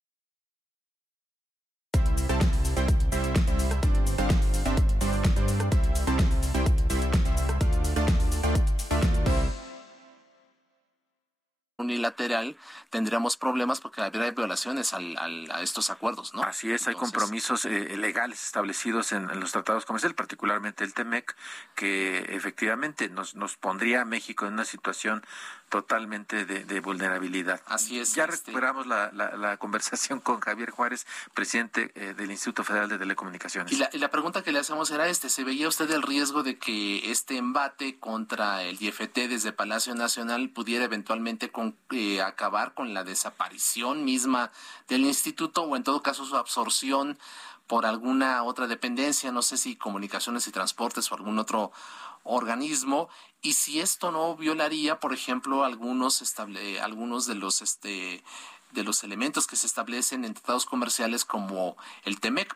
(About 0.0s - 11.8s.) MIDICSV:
0, 0, Header, 1, 4, 480
1, 0, Start_track
1, 0, Key_signature, 0, "major"
1, 0, Tempo, 472441
1, 1970, Time_signature, 4, 2, 24, 8
1, 11977, End_track
2, 0, Start_track
2, 0, Title_t, "Supersaw synth"
2, 0, Program_c, 0, 81
2, 1969, Note_on_c, 0, 64, 86
2, 1969, Note_on_c, 0, 72, 85
2, 1970, Note_on_c, 0, 55, 91
2, 1970, Note_on_c, 0, 60, 86
2, 1970, Note_on_c, 0, 76, 107
2, 2301, Note_off_c, 0, 55, 0
2, 2301, Note_off_c, 0, 60, 0
2, 2301, Note_off_c, 0, 64, 0
2, 2301, Note_off_c, 0, 72, 0
2, 2301, Note_off_c, 0, 76, 0
2, 2330, Note_on_c, 0, 55, 94
2, 2330, Note_on_c, 0, 60, 87
2, 2330, Note_on_c, 0, 64, 88
2, 2330, Note_on_c, 0, 72, 85
2, 2330, Note_on_c, 0, 81, 107
2, 2781, Note_off_c, 0, 55, 0
2, 2781, Note_off_c, 0, 60, 0
2, 2781, Note_off_c, 0, 64, 0
2, 2781, Note_off_c, 0, 72, 0
2, 2781, Note_off_c, 0, 81, 0
2, 2810, Note_on_c, 0, 55, 85
2, 2810, Note_on_c, 0, 60, 83
2, 2810, Note_on_c, 0, 64, 81
2, 2810, Note_on_c, 0, 72, 82
2, 2810, Note_on_c, 0, 79, 101
2, 2990, Note_off_c, 0, 55, 0
2, 2990, Note_off_c, 0, 60, 0
2, 2990, Note_off_c, 0, 64, 0
2, 2990, Note_off_c, 0, 72, 0
2, 2990, Note_off_c, 0, 79, 0
2, 3170, Note_on_c, 0, 55, 79
2, 3170, Note_on_c, 0, 60, 74
2, 3170, Note_on_c, 0, 64, 73
2, 3170, Note_on_c, 0, 72, 77
2, 3170, Note_on_c, 0, 76, 89
2, 3459, Note_off_c, 0, 55, 0
2, 3459, Note_off_c, 0, 60, 0
2, 3459, Note_off_c, 0, 64, 0
2, 3459, Note_off_c, 0, 72, 0
2, 3459, Note_off_c, 0, 76, 0
2, 3530, Note_on_c, 0, 55, 76
2, 3530, Note_on_c, 0, 60, 67
2, 3530, Note_on_c, 0, 64, 65
2, 3530, Note_on_c, 0, 72, 70
2, 3530, Note_on_c, 0, 76, 84
2, 3861, Note_off_c, 0, 55, 0
2, 3861, Note_off_c, 0, 60, 0
2, 3861, Note_off_c, 0, 64, 0
2, 3861, Note_off_c, 0, 72, 0
2, 3861, Note_off_c, 0, 76, 0
2, 3890, Note_on_c, 0, 55, 90
2, 3890, Note_on_c, 0, 60, 86
2, 3890, Note_on_c, 0, 62, 85
2, 3890, Note_on_c, 0, 72, 85
2, 3890, Note_on_c, 0, 74, 101
2, 4221, Note_off_c, 0, 55, 0
2, 4221, Note_off_c, 0, 60, 0
2, 4221, Note_off_c, 0, 62, 0
2, 4221, Note_off_c, 0, 72, 0
2, 4221, Note_off_c, 0, 74, 0
2, 4250, Note_on_c, 0, 55, 93
2, 4250, Note_on_c, 0, 60, 87
2, 4250, Note_on_c, 0, 62, 87
2, 4250, Note_on_c, 0, 72, 89
2, 4250, Note_on_c, 0, 77, 102
2, 4701, Note_off_c, 0, 55, 0
2, 4701, Note_off_c, 0, 60, 0
2, 4701, Note_off_c, 0, 62, 0
2, 4701, Note_off_c, 0, 72, 0
2, 4701, Note_off_c, 0, 77, 0
2, 4730, Note_on_c, 0, 55, 87
2, 4730, Note_on_c, 0, 60, 85
2, 4730, Note_on_c, 0, 62, 85
2, 4730, Note_on_c, 0, 72, 81
2, 4730, Note_on_c, 0, 76, 97
2, 4910, Note_off_c, 0, 55, 0
2, 4910, Note_off_c, 0, 60, 0
2, 4910, Note_off_c, 0, 62, 0
2, 4910, Note_off_c, 0, 72, 0
2, 4910, Note_off_c, 0, 76, 0
2, 5089, Note_on_c, 0, 55, 80
2, 5089, Note_on_c, 0, 60, 77
2, 5089, Note_on_c, 0, 62, 77
2, 5089, Note_on_c, 0, 72, 75
2, 5089, Note_on_c, 0, 74, 92
2, 5378, Note_off_c, 0, 55, 0
2, 5378, Note_off_c, 0, 60, 0
2, 5378, Note_off_c, 0, 62, 0
2, 5378, Note_off_c, 0, 72, 0
2, 5378, Note_off_c, 0, 74, 0
2, 5449, Note_on_c, 0, 55, 74
2, 5449, Note_on_c, 0, 60, 70
2, 5449, Note_on_c, 0, 62, 70
2, 5449, Note_on_c, 0, 72, 67
2, 5449, Note_on_c, 0, 74, 86
2, 5780, Note_off_c, 0, 72, 0
2, 5781, Note_off_c, 0, 55, 0
2, 5781, Note_off_c, 0, 60, 0
2, 5781, Note_off_c, 0, 62, 0
2, 5781, Note_off_c, 0, 74, 0
2, 5809, Note_on_c, 0, 55, 96
2, 5809, Note_on_c, 0, 60, 90
2, 5809, Note_on_c, 0, 64, 82
2, 5809, Note_on_c, 0, 72, 87
2, 5809, Note_on_c, 0, 76, 103
2, 6141, Note_off_c, 0, 55, 0
2, 6141, Note_off_c, 0, 60, 0
2, 6141, Note_off_c, 0, 64, 0
2, 6141, Note_off_c, 0, 72, 0
2, 6141, Note_off_c, 0, 76, 0
2, 6169, Note_on_c, 0, 55, 96
2, 6169, Note_on_c, 0, 60, 90
2, 6169, Note_on_c, 0, 64, 87
2, 6169, Note_on_c, 0, 72, 88
2, 6169, Note_on_c, 0, 81, 108
2, 6621, Note_off_c, 0, 55, 0
2, 6621, Note_off_c, 0, 60, 0
2, 6621, Note_off_c, 0, 64, 0
2, 6621, Note_off_c, 0, 72, 0
2, 6621, Note_off_c, 0, 81, 0
2, 6649, Note_on_c, 0, 55, 87
2, 6649, Note_on_c, 0, 60, 81
2, 6649, Note_on_c, 0, 64, 79
2, 6649, Note_on_c, 0, 79, 97
2, 6650, Note_on_c, 0, 72, 80
2, 6830, Note_off_c, 0, 55, 0
2, 6830, Note_off_c, 0, 60, 0
2, 6830, Note_off_c, 0, 64, 0
2, 6830, Note_off_c, 0, 72, 0
2, 6830, Note_off_c, 0, 79, 0
2, 7009, Note_on_c, 0, 55, 78
2, 7009, Note_on_c, 0, 60, 73
2, 7009, Note_on_c, 0, 64, 76
2, 7009, Note_on_c, 0, 72, 73
2, 7009, Note_on_c, 0, 76, 91
2, 7298, Note_off_c, 0, 55, 0
2, 7298, Note_off_c, 0, 60, 0
2, 7298, Note_off_c, 0, 64, 0
2, 7298, Note_off_c, 0, 72, 0
2, 7298, Note_off_c, 0, 76, 0
2, 7369, Note_on_c, 0, 55, 75
2, 7369, Note_on_c, 0, 60, 67
2, 7369, Note_on_c, 0, 76, 83
2, 7370, Note_on_c, 0, 64, 68
2, 7370, Note_on_c, 0, 72, 69
2, 7701, Note_off_c, 0, 55, 0
2, 7701, Note_off_c, 0, 60, 0
2, 7701, Note_off_c, 0, 64, 0
2, 7701, Note_off_c, 0, 72, 0
2, 7701, Note_off_c, 0, 76, 0
2, 7729, Note_on_c, 0, 57, 90
2, 7729, Note_on_c, 0, 62, 84
2, 7729, Note_on_c, 0, 65, 87
2, 7729, Note_on_c, 0, 74, 82
2, 7729, Note_on_c, 0, 77, 101
2, 8060, Note_off_c, 0, 62, 0
2, 8061, Note_off_c, 0, 57, 0
2, 8061, Note_off_c, 0, 65, 0
2, 8061, Note_off_c, 0, 74, 0
2, 8061, Note_off_c, 0, 77, 0
2, 8089, Note_on_c, 0, 57, 96
2, 8089, Note_on_c, 0, 62, 92
2, 8089, Note_on_c, 0, 65, 87
2, 8089, Note_on_c, 0, 74, 87
2, 8089, Note_on_c, 0, 81, 110
2, 8540, Note_off_c, 0, 81, 0
2, 8541, Note_off_c, 0, 57, 0
2, 8541, Note_off_c, 0, 62, 0
2, 8541, Note_off_c, 0, 65, 0
2, 8541, Note_off_c, 0, 74, 0
2, 8569, Note_on_c, 0, 57, 92
2, 8569, Note_on_c, 0, 62, 82
2, 8569, Note_on_c, 0, 65, 78
2, 8569, Note_on_c, 0, 74, 81
2, 8569, Note_on_c, 0, 79, 99
2, 8750, Note_off_c, 0, 57, 0
2, 8750, Note_off_c, 0, 62, 0
2, 8750, Note_off_c, 0, 65, 0
2, 8750, Note_off_c, 0, 74, 0
2, 8750, Note_off_c, 0, 79, 0
2, 9049, Note_on_c, 0, 57, 98
2, 9049, Note_on_c, 0, 62, 91
2, 9049, Note_on_c, 0, 65, 91
2, 9049, Note_on_c, 0, 74, 87
2, 9049, Note_on_c, 0, 76, 108
2, 9141, Note_off_c, 0, 57, 0
2, 9141, Note_off_c, 0, 62, 0
2, 9141, Note_off_c, 0, 65, 0
2, 9141, Note_off_c, 0, 74, 0
2, 9141, Note_off_c, 0, 76, 0
2, 9169, Note_on_c, 0, 57, 105
2, 9169, Note_on_c, 0, 62, 90
2, 9169, Note_on_c, 0, 74, 93
2, 9169, Note_on_c, 0, 81, 106
2, 9409, Note_off_c, 0, 57, 0
2, 9409, Note_off_c, 0, 62, 0
2, 9409, Note_off_c, 0, 74, 0
2, 9409, Note_off_c, 0, 81, 0
2, 9409, Note_on_c, 0, 55, 86
2, 9409, Note_on_c, 0, 76, 96
2, 9410, Note_on_c, 0, 60, 83
2, 9410, Note_on_c, 0, 64, 84
2, 9410, Note_on_c, 0, 72, 80
2, 9588, Note_off_c, 0, 55, 0
2, 9588, Note_off_c, 0, 60, 0
2, 9588, Note_off_c, 0, 64, 0
2, 9588, Note_off_c, 0, 72, 0
2, 9588, Note_off_c, 0, 76, 0
2, 11977, End_track
3, 0, Start_track
3, 0, Title_t, "Analog synth bass"
3, 0, Program_c, 1, 38
3, 1970, Note_on_c, 1, 36, 90
3, 2306, Note_off_c, 1, 36, 0
3, 2329, Note_on_c, 1, 36, 99
3, 2785, Note_off_c, 1, 36, 0
3, 2810, Note_on_c, 1, 36, 101
3, 3146, Note_off_c, 1, 36, 0
3, 3170, Note_on_c, 1, 36, 99
3, 3506, Note_off_c, 1, 36, 0
3, 3530, Note_on_c, 1, 36, 102
3, 3866, Note_off_c, 1, 36, 0
3, 3890, Note_on_c, 1, 31, 91
3, 4226, Note_off_c, 1, 31, 0
3, 4250, Note_on_c, 1, 31, 94
3, 4706, Note_off_c, 1, 31, 0
3, 4730, Note_on_c, 1, 31, 97
3, 5066, Note_off_c, 1, 31, 0
3, 5090, Note_on_c, 1, 31, 98
3, 5426, Note_off_c, 1, 31, 0
3, 5450, Note_on_c, 1, 43, 101
3, 5786, Note_off_c, 1, 43, 0
3, 5809, Note_on_c, 1, 36, 96
3, 6146, Note_off_c, 1, 36, 0
3, 6170, Note_on_c, 1, 36, 97
3, 6626, Note_off_c, 1, 36, 0
3, 6649, Note_on_c, 1, 36, 101
3, 6985, Note_off_c, 1, 36, 0
3, 7009, Note_on_c, 1, 36, 99
3, 7345, Note_off_c, 1, 36, 0
3, 7369, Note_on_c, 1, 36, 102
3, 7705, Note_off_c, 1, 36, 0
3, 7729, Note_on_c, 1, 38, 94
3, 8065, Note_off_c, 1, 38, 0
3, 8089, Note_on_c, 1, 38, 96
3, 8545, Note_off_c, 1, 38, 0
3, 8569, Note_on_c, 1, 38, 101
3, 8726, Note_off_c, 1, 38, 0
3, 9049, Note_on_c, 1, 38, 96
3, 9146, Note_off_c, 1, 38, 0
3, 9169, Note_on_c, 1, 38, 96
3, 9403, Note_off_c, 1, 38, 0
3, 9409, Note_on_c, 1, 36, 97
3, 9633, Note_off_c, 1, 36, 0
3, 11977, End_track
4, 0, Start_track
4, 0, Title_t, "Drums"
4, 1969, Note_on_c, 9, 36, 119
4, 1970, Note_on_c, 9, 42, 70
4, 1973, Note_on_c, 9, 82, 44
4, 2071, Note_off_c, 9, 36, 0
4, 2072, Note_off_c, 9, 42, 0
4, 2074, Note_off_c, 9, 82, 0
4, 2090, Note_on_c, 9, 42, 43
4, 2191, Note_off_c, 9, 42, 0
4, 2210, Note_on_c, 9, 46, 108
4, 2212, Note_on_c, 9, 82, 81
4, 2311, Note_off_c, 9, 46, 0
4, 2314, Note_off_c, 9, 82, 0
4, 2330, Note_on_c, 9, 37, 62
4, 2330, Note_on_c, 9, 42, 40
4, 2333, Note_on_c, 9, 82, 33
4, 2432, Note_off_c, 9, 37, 0
4, 2432, Note_off_c, 9, 42, 0
4, 2434, Note_off_c, 9, 82, 0
4, 2449, Note_on_c, 9, 36, 121
4, 2450, Note_on_c, 9, 42, 68
4, 2451, Note_on_c, 9, 38, 124
4, 2453, Note_on_c, 9, 82, 46
4, 2551, Note_off_c, 9, 36, 0
4, 2551, Note_off_c, 9, 42, 0
4, 2552, Note_off_c, 9, 38, 0
4, 2554, Note_off_c, 9, 82, 0
4, 2570, Note_on_c, 9, 46, 62
4, 2573, Note_on_c, 9, 82, 32
4, 2672, Note_off_c, 9, 46, 0
4, 2674, Note_off_c, 9, 82, 0
4, 2690, Note_on_c, 9, 46, 109
4, 2693, Note_on_c, 9, 82, 80
4, 2792, Note_off_c, 9, 46, 0
4, 2794, Note_off_c, 9, 82, 0
4, 2810, Note_on_c, 9, 42, 41
4, 2812, Note_on_c, 9, 82, 34
4, 2912, Note_off_c, 9, 42, 0
4, 2914, Note_off_c, 9, 82, 0
4, 2930, Note_on_c, 9, 36, 122
4, 2930, Note_on_c, 9, 42, 71
4, 2933, Note_on_c, 9, 82, 44
4, 3031, Note_off_c, 9, 36, 0
4, 3032, Note_off_c, 9, 42, 0
4, 3034, Note_off_c, 9, 82, 0
4, 3050, Note_on_c, 9, 42, 44
4, 3152, Note_off_c, 9, 42, 0
4, 3170, Note_on_c, 9, 46, 106
4, 3173, Note_on_c, 9, 82, 81
4, 3272, Note_off_c, 9, 46, 0
4, 3274, Note_off_c, 9, 82, 0
4, 3290, Note_on_c, 9, 42, 43
4, 3293, Note_on_c, 9, 82, 34
4, 3392, Note_off_c, 9, 42, 0
4, 3394, Note_off_c, 9, 82, 0
4, 3409, Note_on_c, 9, 36, 115
4, 3410, Note_on_c, 9, 42, 69
4, 3411, Note_on_c, 9, 38, 123
4, 3413, Note_on_c, 9, 82, 43
4, 3511, Note_off_c, 9, 36, 0
4, 3512, Note_off_c, 9, 42, 0
4, 3513, Note_off_c, 9, 38, 0
4, 3514, Note_off_c, 9, 82, 0
4, 3530, Note_on_c, 9, 42, 44
4, 3533, Note_on_c, 9, 82, 32
4, 3632, Note_off_c, 9, 42, 0
4, 3634, Note_off_c, 9, 82, 0
4, 3650, Note_on_c, 9, 46, 110
4, 3652, Note_on_c, 9, 82, 75
4, 3751, Note_off_c, 9, 46, 0
4, 3754, Note_off_c, 9, 82, 0
4, 3770, Note_on_c, 9, 37, 78
4, 3770, Note_on_c, 9, 42, 41
4, 3773, Note_on_c, 9, 82, 34
4, 3872, Note_off_c, 9, 37, 0
4, 3872, Note_off_c, 9, 42, 0
4, 3874, Note_off_c, 9, 82, 0
4, 3889, Note_on_c, 9, 36, 122
4, 3890, Note_on_c, 9, 42, 64
4, 3893, Note_on_c, 9, 82, 43
4, 3991, Note_off_c, 9, 36, 0
4, 3992, Note_off_c, 9, 42, 0
4, 3995, Note_off_c, 9, 82, 0
4, 4010, Note_on_c, 9, 42, 40
4, 4112, Note_off_c, 9, 42, 0
4, 4130, Note_on_c, 9, 46, 115
4, 4133, Note_on_c, 9, 82, 75
4, 4232, Note_off_c, 9, 46, 0
4, 4234, Note_off_c, 9, 82, 0
4, 4250, Note_on_c, 9, 37, 59
4, 4250, Note_on_c, 9, 42, 40
4, 4252, Note_on_c, 9, 82, 31
4, 4351, Note_off_c, 9, 37, 0
4, 4351, Note_off_c, 9, 42, 0
4, 4354, Note_off_c, 9, 82, 0
4, 4369, Note_on_c, 9, 36, 127
4, 4370, Note_on_c, 9, 42, 69
4, 4371, Note_on_c, 9, 38, 127
4, 4372, Note_on_c, 9, 82, 44
4, 4471, Note_off_c, 9, 36, 0
4, 4472, Note_off_c, 9, 38, 0
4, 4472, Note_off_c, 9, 42, 0
4, 4474, Note_off_c, 9, 82, 0
4, 4490, Note_on_c, 9, 46, 65
4, 4492, Note_on_c, 9, 82, 33
4, 4591, Note_off_c, 9, 46, 0
4, 4594, Note_off_c, 9, 82, 0
4, 4609, Note_on_c, 9, 46, 112
4, 4612, Note_on_c, 9, 82, 76
4, 4711, Note_off_c, 9, 46, 0
4, 4714, Note_off_c, 9, 82, 0
4, 4730, Note_on_c, 9, 42, 41
4, 4732, Note_on_c, 9, 82, 33
4, 4831, Note_off_c, 9, 42, 0
4, 4834, Note_off_c, 9, 82, 0
4, 4849, Note_on_c, 9, 36, 127
4, 4849, Note_on_c, 9, 42, 70
4, 4852, Note_on_c, 9, 82, 42
4, 4951, Note_off_c, 9, 36, 0
4, 4951, Note_off_c, 9, 42, 0
4, 4954, Note_off_c, 9, 82, 0
4, 4969, Note_on_c, 9, 42, 41
4, 5071, Note_off_c, 9, 42, 0
4, 5089, Note_on_c, 9, 46, 112
4, 5091, Note_on_c, 9, 82, 81
4, 5190, Note_off_c, 9, 46, 0
4, 5193, Note_off_c, 9, 82, 0
4, 5209, Note_on_c, 9, 46, 67
4, 5212, Note_on_c, 9, 82, 35
4, 5311, Note_off_c, 9, 46, 0
4, 5314, Note_off_c, 9, 82, 0
4, 5329, Note_on_c, 9, 36, 124
4, 5329, Note_on_c, 9, 42, 71
4, 5330, Note_on_c, 9, 38, 122
4, 5332, Note_on_c, 9, 82, 44
4, 5431, Note_off_c, 9, 36, 0
4, 5431, Note_off_c, 9, 42, 0
4, 5432, Note_off_c, 9, 38, 0
4, 5433, Note_off_c, 9, 82, 0
4, 5449, Note_on_c, 9, 42, 43
4, 5452, Note_on_c, 9, 82, 32
4, 5551, Note_off_c, 9, 42, 0
4, 5553, Note_off_c, 9, 82, 0
4, 5569, Note_on_c, 9, 46, 106
4, 5572, Note_on_c, 9, 82, 77
4, 5671, Note_off_c, 9, 46, 0
4, 5673, Note_off_c, 9, 82, 0
4, 5690, Note_on_c, 9, 37, 82
4, 5690, Note_on_c, 9, 42, 41
4, 5692, Note_on_c, 9, 82, 32
4, 5791, Note_off_c, 9, 37, 0
4, 5791, Note_off_c, 9, 42, 0
4, 5794, Note_off_c, 9, 82, 0
4, 5809, Note_on_c, 9, 36, 127
4, 5809, Note_on_c, 9, 42, 62
4, 5812, Note_on_c, 9, 82, 42
4, 5911, Note_off_c, 9, 36, 0
4, 5911, Note_off_c, 9, 42, 0
4, 5914, Note_off_c, 9, 82, 0
4, 5929, Note_on_c, 9, 42, 40
4, 6031, Note_off_c, 9, 42, 0
4, 6049, Note_on_c, 9, 46, 114
4, 6052, Note_on_c, 9, 82, 78
4, 6151, Note_off_c, 9, 46, 0
4, 6153, Note_off_c, 9, 82, 0
4, 6169, Note_on_c, 9, 37, 64
4, 6169, Note_on_c, 9, 42, 40
4, 6172, Note_on_c, 9, 82, 33
4, 6271, Note_off_c, 9, 37, 0
4, 6271, Note_off_c, 9, 42, 0
4, 6273, Note_off_c, 9, 82, 0
4, 6289, Note_on_c, 9, 36, 127
4, 6289, Note_on_c, 9, 42, 67
4, 6290, Note_on_c, 9, 38, 125
4, 6292, Note_on_c, 9, 82, 43
4, 6391, Note_off_c, 9, 36, 0
4, 6391, Note_off_c, 9, 38, 0
4, 6391, Note_off_c, 9, 42, 0
4, 6393, Note_off_c, 9, 82, 0
4, 6410, Note_on_c, 9, 46, 70
4, 6412, Note_on_c, 9, 82, 30
4, 6511, Note_off_c, 9, 46, 0
4, 6514, Note_off_c, 9, 82, 0
4, 6529, Note_on_c, 9, 46, 112
4, 6532, Note_on_c, 9, 82, 78
4, 6631, Note_off_c, 9, 46, 0
4, 6634, Note_off_c, 9, 82, 0
4, 6649, Note_on_c, 9, 42, 38
4, 6652, Note_on_c, 9, 82, 34
4, 6751, Note_off_c, 9, 42, 0
4, 6754, Note_off_c, 9, 82, 0
4, 6769, Note_on_c, 9, 36, 125
4, 6769, Note_on_c, 9, 42, 66
4, 6772, Note_on_c, 9, 82, 44
4, 6871, Note_off_c, 9, 36, 0
4, 6871, Note_off_c, 9, 42, 0
4, 6873, Note_off_c, 9, 82, 0
4, 6889, Note_on_c, 9, 42, 41
4, 6991, Note_off_c, 9, 42, 0
4, 7009, Note_on_c, 9, 46, 115
4, 7012, Note_on_c, 9, 82, 76
4, 7111, Note_off_c, 9, 46, 0
4, 7114, Note_off_c, 9, 82, 0
4, 7130, Note_on_c, 9, 42, 41
4, 7133, Note_on_c, 9, 82, 32
4, 7232, Note_off_c, 9, 42, 0
4, 7234, Note_off_c, 9, 82, 0
4, 7249, Note_on_c, 9, 36, 126
4, 7249, Note_on_c, 9, 42, 66
4, 7250, Note_on_c, 9, 38, 126
4, 7252, Note_on_c, 9, 82, 45
4, 7351, Note_off_c, 9, 36, 0
4, 7351, Note_off_c, 9, 42, 0
4, 7352, Note_off_c, 9, 38, 0
4, 7354, Note_off_c, 9, 82, 0
4, 7370, Note_on_c, 9, 42, 39
4, 7372, Note_on_c, 9, 82, 31
4, 7471, Note_off_c, 9, 42, 0
4, 7474, Note_off_c, 9, 82, 0
4, 7490, Note_on_c, 9, 46, 109
4, 7492, Note_on_c, 9, 82, 74
4, 7591, Note_off_c, 9, 46, 0
4, 7594, Note_off_c, 9, 82, 0
4, 7609, Note_on_c, 9, 37, 84
4, 7609, Note_on_c, 9, 42, 39
4, 7612, Note_on_c, 9, 82, 32
4, 7711, Note_off_c, 9, 37, 0
4, 7711, Note_off_c, 9, 42, 0
4, 7714, Note_off_c, 9, 82, 0
4, 7729, Note_on_c, 9, 36, 118
4, 7730, Note_on_c, 9, 42, 64
4, 7732, Note_on_c, 9, 82, 42
4, 7831, Note_off_c, 9, 36, 0
4, 7831, Note_off_c, 9, 42, 0
4, 7834, Note_off_c, 9, 82, 0
4, 7850, Note_on_c, 9, 42, 38
4, 7852, Note_on_c, 9, 82, 32
4, 7951, Note_off_c, 9, 42, 0
4, 7954, Note_off_c, 9, 82, 0
4, 7970, Note_on_c, 9, 46, 119
4, 7972, Note_on_c, 9, 82, 79
4, 8071, Note_off_c, 9, 46, 0
4, 8074, Note_off_c, 9, 82, 0
4, 8090, Note_on_c, 9, 37, 64
4, 8090, Note_on_c, 9, 42, 38
4, 8092, Note_on_c, 9, 82, 33
4, 8191, Note_off_c, 9, 37, 0
4, 8191, Note_off_c, 9, 42, 0
4, 8194, Note_off_c, 9, 82, 0
4, 8209, Note_on_c, 9, 36, 127
4, 8210, Note_on_c, 9, 38, 118
4, 8210, Note_on_c, 9, 42, 65
4, 8212, Note_on_c, 9, 82, 43
4, 8311, Note_off_c, 9, 36, 0
4, 8311, Note_off_c, 9, 42, 0
4, 8312, Note_off_c, 9, 38, 0
4, 8314, Note_off_c, 9, 82, 0
4, 8330, Note_on_c, 9, 46, 68
4, 8333, Note_on_c, 9, 82, 31
4, 8432, Note_off_c, 9, 46, 0
4, 8434, Note_off_c, 9, 82, 0
4, 8450, Note_on_c, 9, 46, 111
4, 8452, Note_on_c, 9, 82, 79
4, 8551, Note_off_c, 9, 46, 0
4, 8554, Note_off_c, 9, 82, 0
4, 8570, Note_on_c, 9, 42, 38
4, 8572, Note_on_c, 9, 82, 34
4, 8672, Note_off_c, 9, 42, 0
4, 8674, Note_off_c, 9, 82, 0
4, 8689, Note_on_c, 9, 36, 120
4, 8690, Note_on_c, 9, 42, 62
4, 8693, Note_on_c, 9, 82, 43
4, 8791, Note_off_c, 9, 36, 0
4, 8792, Note_off_c, 9, 42, 0
4, 8794, Note_off_c, 9, 82, 0
4, 8810, Note_on_c, 9, 42, 39
4, 8813, Note_on_c, 9, 82, 32
4, 8912, Note_off_c, 9, 42, 0
4, 8914, Note_off_c, 9, 82, 0
4, 8930, Note_on_c, 9, 46, 114
4, 8932, Note_on_c, 9, 82, 81
4, 9031, Note_off_c, 9, 46, 0
4, 9034, Note_off_c, 9, 82, 0
4, 9050, Note_on_c, 9, 46, 66
4, 9053, Note_on_c, 9, 82, 33
4, 9152, Note_off_c, 9, 46, 0
4, 9154, Note_off_c, 9, 82, 0
4, 9169, Note_on_c, 9, 36, 117
4, 9170, Note_on_c, 9, 38, 119
4, 9170, Note_on_c, 9, 42, 67
4, 9172, Note_on_c, 9, 82, 43
4, 9271, Note_off_c, 9, 36, 0
4, 9271, Note_off_c, 9, 42, 0
4, 9272, Note_off_c, 9, 38, 0
4, 9274, Note_off_c, 9, 82, 0
4, 9290, Note_on_c, 9, 42, 38
4, 9292, Note_on_c, 9, 82, 32
4, 9391, Note_off_c, 9, 42, 0
4, 9394, Note_off_c, 9, 82, 0
4, 9409, Note_on_c, 9, 36, 107
4, 9409, Note_on_c, 9, 49, 85
4, 9511, Note_off_c, 9, 36, 0
4, 9511, Note_off_c, 9, 49, 0
4, 11977, End_track
0, 0, End_of_file